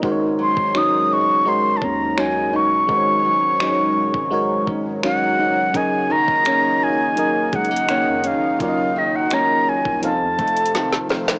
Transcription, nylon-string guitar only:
X:1
M:4/4
L:1/16
Q:1/4=84
K:Abmix
V:1 name="Nylon-string guitar"
A,,2 G,2 [G,DE]6 D2 [G,DE]2 E2 | A,,2 G,2 [G,DE]6 D2 [G,DE]2 E2 | G,,2 E,2 [E,B,D]6 A, B, [E,B,D]2 D2 | G,,2 E,2 [E,B,D]4 F,,2 =A,2 [E,A,C]2 C2 |]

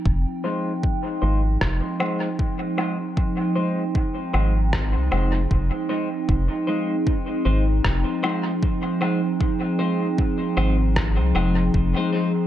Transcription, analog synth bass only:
X:1
M:4/4
L:1/16
Q:"Swing 16ths" 1/4=77
K:Fm
V:1 name="Analog synth bass" clef=bass
F,,, z4 z A,,,2 F,,, z6 z | z6 A,,,3 C,, F,,,2 F,,, z3 | F,,, z4 z A,,,2 F,,, z6 z | z6 A,,,3 C,, F,,,2 F,,, z3 |]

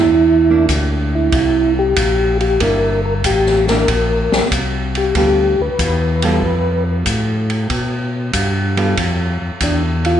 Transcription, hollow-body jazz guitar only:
X:1
M:4/4
L:1/8
Q:"Swing" 1/4=94
K:C
V:1 name="Hollow-body jazz guitar"
z [_B,DE]3 z4 | [_B,DE] z2 [B,DE] z4 | [G,B,FA] z2 [G,B,FA] z4 | z3 [G,B,FA] z4 |]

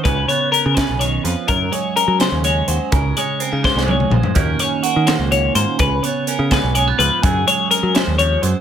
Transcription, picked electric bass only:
X:1
M:6/8
L:1/16
Q:3/8=84
K:Db
V:1 name="Picked electric bass" clef=bass
D,,2 z3 D,2 _C,,3 F,, z | G,,2 z3 G,2 E,,3 E,, z | D,,2 z3 D,2 C,,3 B,,, z | E,,2 z3 E,2 D,,3 A,, z |
D,,2 z3 D,2 _C,,3 D,, z | G,,2 z3 G,2 E,,3 G,, z |]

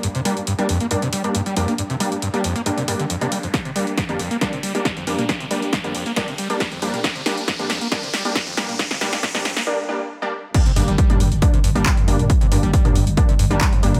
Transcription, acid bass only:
X:1
M:4/4
L:1/16
Q:1/4=137
K:Gm
V:1 name="Acid bass" clef=bass
G,, C, G, z G,, G, F,, B, G,, C, G, z G,, G, F,, B, | G,, C, G, z G,, G, F,, B, G,, C, G,, D, F,, C, G, F,, | G,, C, G, z G,, F,, F,, B, G,, C, G, z G,, F,, F,, B, | G,, C, G, z G,, F,, F,, B, G,, C, G, z G,, F,, F,, B, |
G,, C, G, z G,, F,, F,, B, G,, C, G, z G,, F,, F,, B, | G,, C, G, z G,, F,, F,, B, z8 | G,, C, G,, G, G, F,, G,, z G,, C, G,, G, G, F,, G,, z | G,, C, G,, G, G, F,, G,, z G,, C, G,, G, G, F,, G,, z |]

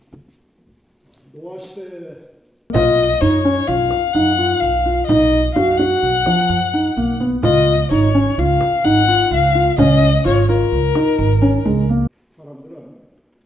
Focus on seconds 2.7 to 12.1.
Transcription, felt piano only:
X:1
M:5/4
L:1/8
Q:1/4=128
K:Dbmix
V:1 name="Felt piano"
F2 E D F2 E F2 F | E2 G G2 F,2 E B, C | F2 E D F2 E F2 F | D2 F F2 E2 D A, B, |]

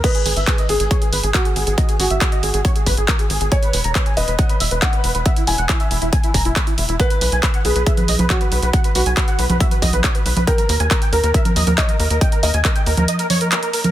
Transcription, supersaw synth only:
X:1
M:4/4
L:1/16
Q:1/4=138
K:G#m
V:1 name="Supersaw synth"
d G G e G d G G c G B G A G G G | d G G e G d G G c G B G A G G G | g B B a B g B B f B e B d B B B | e E E f E e E E g E a E b E E E |
f B B g B f B B e B d B c B B B | f B B g B f B B e B d B c B B B | =g A A ^g A =g A A e A d A c A A A | =g A A ^g A =g A A d A c A A A A A |]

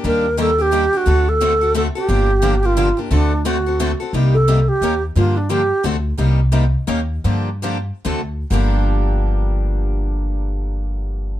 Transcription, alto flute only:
X:1
M:3/4
L:1/8
Q:"Swing" 1/4=176
K:Gm
V:1 name="Alto flute"
B2 A G2 ^F- | ^F A3 A G- | G3 F2 z | D2 ^F3 z |
z A2 G2 z | F D G2 z2 | z6 | z6 |
z6 | z6 |]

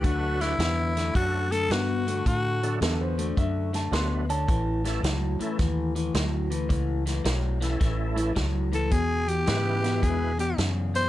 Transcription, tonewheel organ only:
X:1
M:4/4
L:1/8
Q:"Swing" 1/4=108
K:A
V:1 name="Tonewheel organ"
[F,A,DFB]2 z2 [F,A,DFA] z3 | z [F,A,DFA] z4 [F,A,DFB] z | z [E,A,CEA] z [E,A,CEA] z4 | z3 [E,A,CEA]3 z2 |
z2 [E,G,B,EB]3 z3 |]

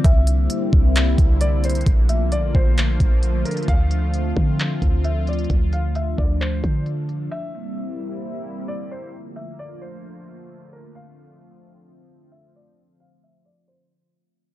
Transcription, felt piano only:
X:1
M:4/4
L:1/8
Q:1/4=132
K:Dm
V:1 name="Felt piano"
e6 d c | z e d c4 B | f6 e d | z f e d c2 z2 |
e6 d c | z e d c4 B | f6 e d | z f e d c2 z2 |]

